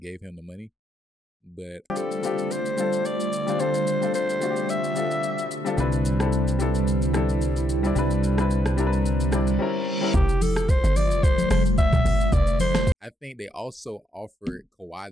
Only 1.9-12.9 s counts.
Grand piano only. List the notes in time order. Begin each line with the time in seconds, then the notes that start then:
Already playing: G3 C4 D4 F4 G4 A4
2.23 G3 C4 D4 F4 G4
2.77 G3 C4 D4 F4 A4
3.47 G3 C4 D4 F4 C5
3.59 G3 C4 D4 F4 A4
4.01 G3 C4 D4 F4 A4
4.41 G3 C4 D4 F4 F#4
4.50 G4
4.95 G3 C4 D4 F4 A4
5.65 G3 C4 D4 F4 A4
5.77 G3 C4 D4 E4 B4
6.19 G3 C4 D4 E4 A4
6.59 G3 C4 D4 E4 A4
7.13 G3 C4 D4 E4 A4
7.83 G3 C4 D4 E4 D5
7.95 G3 C4 D4 E4 B4
8.37 G3 C4 D4 E4 B4
8.77 G3 C4 D4 E4 A#4
8.87 B4
9.32 G3 C4 D4 E4 D5
9.59 G3 C4 C#4 E4 A#4
10.01 G3 C4 C#4 E4 A#4